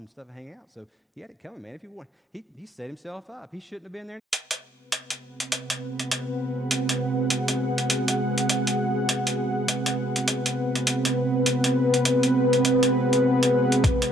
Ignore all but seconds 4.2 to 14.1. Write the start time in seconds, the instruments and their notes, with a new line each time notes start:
4.33 analog synth pad C4 G#4 B4 F#5, closed hi-hat
4.51 closed hi-hat
4.92 closed hi-hat
5.10 closed hi-hat
5.40 closed hi-hat
5.52 closed hi-hat
5.70 closed hi-hat
5.99 closed hi-hat
6.11 closed hi-hat
6.71 closed hi-hat
6.89 closed hi-hat
7.30 closed hi-hat
7.48 closed hi-hat
7.78 closed hi-hat
7.90 closed hi-hat
8.08 closed hi-hat
8.38 closed hi-hat
8.49 closed hi-hat
8.67 closed hi-hat
9.09 closed hi-hat
9.27 closed hi-hat
9.68 closed hi-hat
9.86 closed hi-hat
10.16 closed hi-hat
10.28 closed hi-hat
10.46 closed hi-hat
10.75 closed hi-hat
10.87 closed hi-hat
11.05 closed hi-hat
11.46 closed hi-hat
11.64 closed hi-hat
11.94 closed hi-hat
12.05 closed hi-hat
12.23 closed hi-hat
12.53 closed hi-hat
12.65 closed hi-hat
12.83 closed hi-hat
13.13 closed hi-hat
13.43 closed hi-hat
13.72 closed hi-hat
13.83 analog synth pad F5, kick, closed hi-hat
14.02 closed hi-hat